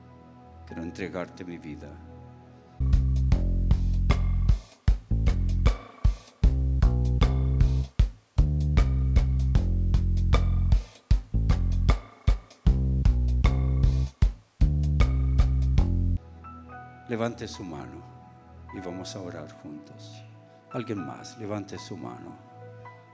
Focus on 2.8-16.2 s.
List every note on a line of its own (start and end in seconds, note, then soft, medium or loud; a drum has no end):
2.80 3.28 C2 medium
2.93 kick medium
2.93 closed hi-hat medium
3.16 closed hi-hat soft
3.32 4.45 F1 loud
3.32 kick loud
3.32 closed hi-hat medium
3.71 kick medium
3.71 open hi-hat medium
3.94 closed hi-hat medium
4.10 kick medium
4.10 cross-stick loud
4.10 closed hi-hat medium
4.49 kick medium
4.49 open hi-hat medium
4.72 closed hi-hat soft
4.88 kick loud
4.88 closed hi-hat medium
5.11 5.26 A1 medium
5.26 5.63 F1 medium
5.26 kick medium
5.26 cross-stick medium
5.26 closed hi-hat medium
5.49 closed hi-hat medium
5.66 kick loud
5.66 cross-stick loud
5.66 closed hi-hat loud
6.04 kick medium
6.04 open hi-hat medium
6.28 closed hi-hat medium
6.43 6.80 C2 medium
6.43 kick loud
6.43 closed hi-hat medium
6.82 7.19 B1 medium
6.82 kick medium
6.82 closed hi-hat medium
7.05 closed hi-hat medium
7.21 7.79 C2 loud
7.21 kick medium
7.21 cross-stick loud
7.21 closed hi-hat medium
7.60 kick medium
7.60 open hi-hat medium
7.84 closed hi-hat soft
7.99 kick loud
7.99 closed hi-hat medium
8.38 8.74 D2 medium
8.38 kick medium
8.38 closed hi-hat medium
8.60 closed hi-hat medium
8.77 9.51 C2 medium
8.77 kick loud
8.77 cross-stick loud
8.77 closed hi-hat loud
9.16 kick medium
9.16 cross-stick medium
9.16 closed hi-hat medium
9.39 closed hi-hat medium
9.55 10.68 F1 loud
9.55 kick loud
9.55 closed hi-hat medium
9.94 kick medium
9.94 closed hi-hat medium
10.17 closed hi-hat medium
10.33 kick loud
10.33 cross-stick loud
10.33 closed hi-hat medium
10.72 kick medium
10.72 open hi-hat medium
10.95 closed hi-hat soft
11.11 kick loud
11.11 closed hi-hat medium
11.34 11.49 A1 medium
11.49 11.86 F1 medium
11.49 kick medium
11.49 cross-stick medium
11.49 closed hi-hat medium
11.72 closed hi-hat medium
11.89 kick loud
11.89 cross-stick loud
11.89 closed hi-hat loud
12.27 kick medium
12.27 cross-stick medium
12.27 closed hi-hat medium
12.51 closed hi-hat medium
12.67 13.03 C2 loud
12.67 kick loud
12.67 closed hi-hat medium
13.05 13.41 B1 medium
13.05 kick medium
13.05 closed hi-hat medium
13.28 closed hi-hat medium
13.44 14.02 C2 loud
13.44 kick loud
13.44 cross-stick loud
13.44 closed hi-hat medium
13.83 kick medium
13.83 open hi-hat medium
14.07 closed hi-hat soft
14.22 kick loud
14.22 closed hi-hat medium
14.61 14.97 D2 medium
14.61 kick medium
14.61 closed hi-hat medium
14.83 closed hi-hat medium
15.00 15.74 C2 medium
15.00 kick loud
15.00 cross-stick loud
15.00 closed hi-hat loud
15.39 kick medium
15.39 cross-stick medium
15.39 closed hi-hat medium
15.62 closed hi-hat medium
15.78 16.17 F1 loud
15.78 kick loud
15.78 closed hi-hat medium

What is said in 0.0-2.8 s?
quiero entregarte mi vida,